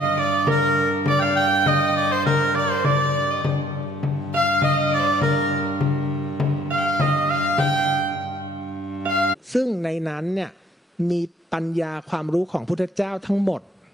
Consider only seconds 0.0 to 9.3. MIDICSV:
0, 0, Header, 1, 6, 480
1, 0, Start_track
1, 0, Key_signature, -2, "minor"
1, 0, Tempo, 593472
1, 860, Time_signature, 2, 2, 24, 8
1, 7561, End_track
2, 0, Start_track
2, 0, Title_t, "Fiddle"
2, 0, Program_c, 0, 110
2, 0, Note_on_c, 0, 75, 81
2, 142, Note_on_c, 0, 74, 79
2, 154, Note_off_c, 0, 75, 0
2, 374, Note_off_c, 0, 74, 0
2, 378, Note_on_c, 0, 70, 73
2, 714, Note_off_c, 0, 70, 0
2, 874, Note_on_c, 0, 74, 86
2, 1111, Note_on_c, 0, 79, 91
2, 1123, Note_off_c, 0, 74, 0
2, 1356, Note_on_c, 0, 75, 84
2, 1368, Note_off_c, 0, 79, 0
2, 1717, Note_on_c, 0, 72, 71
2, 1729, Note_off_c, 0, 75, 0
2, 1827, Note_off_c, 0, 72, 0
2, 1832, Note_on_c, 0, 70, 77
2, 2051, Note_off_c, 0, 70, 0
2, 2075, Note_on_c, 0, 74, 70
2, 2197, Note_on_c, 0, 72, 64
2, 2209, Note_off_c, 0, 74, 0
2, 2303, Note_off_c, 0, 72, 0
2, 2308, Note_on_c, 0, 74, 78
2, 2673, Note_on_c, 0, 75, 64
2, 2685, Note_off_c, 0, 74, 0
2, 2789, Note_off_c, 0, 75, 0
2, 3505, Note_on_c, 0, 77, 81
2, 3729, Note_off_c, 0, 77, 0
2, 3756, Note_on_c, 0, 75, 85
2, 3994, Note_on_c, 0, 74, 75
2, 4006, Note_off_c, 0, 75, 0
2, 4039, Note_on_c, 0, 72, 63
2, 4051, Note_off_c, 0, 74, 0
2, 4097, Note_on_c, 0, 74, 74
2, 4109, Note_off_c, 0, 72, 0
2, 4224, Note_on_c, 0, 70, 65
2, 4236, Note_off_c, 0, 74, 0
2, 4585, Note_off_c, 0, 70, 0
2, 5430, Note_on_c, 0, 77, 62
2, 5484, Note_on_c, 0, 79, 56
2, 5496, Note_off_c, 0, 77, 0
2, 5548, Note_on_c, 0, 77, 65
2, 5560, Note_off_c, 0, 79, 0
2, 5678, Note_on_c, 0, 75, 74
2, 5690, Note_off_c, 0, 77, 0
2, 5905, Note_off_c, 0, 75, 0
2, 5910, Note_on_c, 0, 77, 75
2, 6148, Note_on_c, 0, 79, 85
2, 6160, Note_off_c, 0, 77, 0
2, 6504, Note_off_c, 0, 79, 0
2, 7354, Note_on_c, 0, 77, 86
2, 7561, Note_off_c, 0, 77, 0
2, 7561, End_track
3, 0, Start_track
3, 0, Title_t, "Harp"
3, 0, Program_c, 1, 46
3, 0, Note_on_c, 1, 75, 80
3, 0, Note_on_c, 1, 77, 82
3, 140, Note_on_c, 1, 74, 71
3, 189, Note_off_c, 1, 75, 0
3, 382, Note_on_c, 1, 70, 70
3, 868, Note_off_c, 1, 74, 0
3, 872, Note_on_c, 1, 74, 78
3, 983, Note_off_c, 1, 77, 0
3, 986, Note_on_c, 1, 77, 86
3, 1344, Note_on_c, 1, 75, 76
3, 1392, Note_off_c, 1, 74, 0
3, 1827, Note_off_c, 1, 70, 0
3, 1830, Note_on_c, 1, 70, 70
3, 2060, Note_on_c, 1, 74, 65
3, 2109, Note_off_c, 1, 75, 0
3, 2307, Note_off_c, 1, 74, 0
3, 2310, Note_on_c, 1, 74, 64
3, 2333, Note_off_c, 1, 77, 0
3, 3511, Note_on_c, 1, 77, 79
3, 3546, Note_off_c, 1, 70, 0
3, 3739, Note_on_c, 1, 75, 76
3, 3787, Note_off_c, 1, 74, 0
3, 3971, Note_on_c, 1, 74, 68
3, 4020, Note_off_c, 1, 75, 0
3, 4228, Note_on_c, 1, 70, 61
3, 4857, Note_off_c, 1, 77, 0
3, 5422, Note_on_c, 1, 77, 70
3, 5465, Note_off_c, 1, 74, 0
3, 5669, Note_on_c, 1, 75, 66
3, 5904, Note_off_c, 1, 77, 0
3, 5907, Note_on_c, 1, 77, 70
3, 5944, Note_off_c, 1, 70, 0
3, 6129, Note_on_c, 1, 79, 72
3, 7111, Note_off_c, 1, 75, 0
3, 7253, Note_off_c, 1, 77, 0
3, 7322, Note_on_c, 1, 77, 75
3, 7385, Note_off_c, 1, 79, 0
3, 7561, Note_off_c, 1, 77, 0
3, 7561, End_track
4, 0, Start_track
4, 0, Title_t, "Shawm"
4, 0, Program_c, 2, 111
4, 0, Note_on_c, 2, 75, 91
4, 154, Note_on_c, 2, 74, 80
4, 167, Note_off_c, 2, 75, 0
4, 387, Note_off_c, 2, 74, 0
4, 409, Note_on_c, 2, 70, 85
4, 730, Note_off_c, 2, 70, 0
4, 872, Note_on_c, 2, 74, 92
4, 950, Note_off_c, 2, 74, 0
4, 964, Note_on_c, 2, 79, 66
4, 983, Note_on_c, 2, 77, 96
4, 996, Note_off_c, 2, 79, 0
4, 1095, Note_off_c, 2, 77, 0
4, 1100, Note_on_c, 2, 79, 95
4, 1352, Note_on_c, 2, 75, 95
4, 1364, Note_off_c, 2, 79, 0
4, 1582, Note_off_c, 2, 75, 0
4, 1587, Note_on_c, 2, 74, 83
4, 1712, Note_on_c, 2, 72, 76
4, 1724, Note_off_c, 2, 74, 0
4, 1821, Note_off_c, 2, 72, 0
4, 1826, Note_on_c, 2, 70, 87
4, 2067, Note_on_c, 2, 74, 81
4, 2079, Note_off_c, 2, 70, 0
4, 2181, Note_on_c, 2, 72, 72
4, 2193, Note_off_c, 2, 74, 0
4, 2306, Note_on_c, 2, 74, 79
4, 2319, Note_off_c, 2, 72, 0
4, 2786, Note_off_c, 2, 74, 0
4, 3534, Note_on_c, 2, 77, 92
4, 3744, Note_off_c, 2, 77, 0
4, 3754, Note_on_c, 2, 75, 92
4, 3860, Note_off_c, 2, 75, 0
4, 3998, Note_on_c, 2, 74, 85
4, 4216, Note_off_c, 2, 74, 0
4, 4224, Note_on_c, 2, 70, 76
4, 4559, Note_off_c, 2, 70, 0
4, 5432, Note_on_c, 2, 77, 76
4, 5670, Note_on_c, 2, 75, 83
4, 5682, Note_off_c, 2, 77, 0
4, 5902, Note_on_c, 2, 77, 81
4, 5914, Note_off_c, 2, 75, 0
4, 6132, Note_off_c, 2, 77, 0
4, 6137, Note_on_c, 2, 79, 92
4, 6473, Note_off_c, 2, 79, 0
4, 7344, Note_on_c, 2, 77, 85
4, 7561, Note_off_c, 2, 77, 0
4, 7561, End_track
5, 0, Start_track
5, 0, Title_t, "Viola da gamba"
5, 0, Program_c, 3, 42
5, 0, Note_on_c, 3, 43, 71
5, 2793, Note_off_c, 3, 43, 0
5, 2798, Note_on_c, 3, 43, 71
5, 6616, Note_off_c, 3, 43, 0
5, 6621, Note_on_c, 3, 43, 76
5, 7561, Note_off_c, 3, 43, 0
5, 7561, End_track
6, 0, Start_track
6, 0, Title_t, "Frame drum"
6, 378, Note_on_c, 9, 64, 87
6, 459, Note_off_c, 9, 64, 0
6, 625, Note_on_c, 9, 64, 28
6, 706, Note_off_c, 9, 64, 0
6, 855, Note_on_c, 9, 64, 83
6, 935, Note_off_c, 9, 64, 0
6, 1343, Note_on_c, 9, 64, 81
6, 1424, Note_off_c, 9, 64, 0
6, 1591, Note_on_c, 9, 64, 28
6, 1671, Note_off_c, 9, 64, 0
6, 1832, Note_on_c, 9, 64, 81
6, 1913, Note_off_c, 9, 64, 0
6, 2301, Note_on_c, 9, 64, 82
6, 2382, Note_off_c, 9, 64, 0
6, 2786, Note_on_c, 9, 64, 76
6, 2867, Note_off_c, 9, 64, 0
6, 3260, Note_on_c, 9, 64, 78
6, 3341, Note_off_c, 9, 64, 0
6, 3500, Note_on_c, 9, 64, 25
6, 3581, Note_off_c, 9, 64, 0
6, 3735, Note_on_c, 9, 64, 74
6, 3816, Note_off_c, 9, 64, 0
6, 4218, Note_on_c, 9, 64, 75
6, 4299, Note_off_c, 9, 64, 0
6, 4468, Note_on_c, 9, 64, 26
6, 4549, Note_off_c, 9, 64, 0
6, 4696, Note_on_c, 9, 64, 76
6, 4777, Note_off_c, 9, 64, 0
6, 5174, Note_on_c, 9, 64, 87
6, 5255, Note_off_c, 9, 64, 0
6, 5429, Note_on_c, 9, 64, 28
6, 5510, Note_off_c, 9, 64, 0
6, 5658, Note_on_c, 9, 64, 89
6, 5739, Note_off_c, 9, 64, 0
6, 6133, Note_on_c, 9, 64, 88
6, 6214, Note_off_c, 9, 64, 0
6, 7561, End_track
0, 0, End_of_file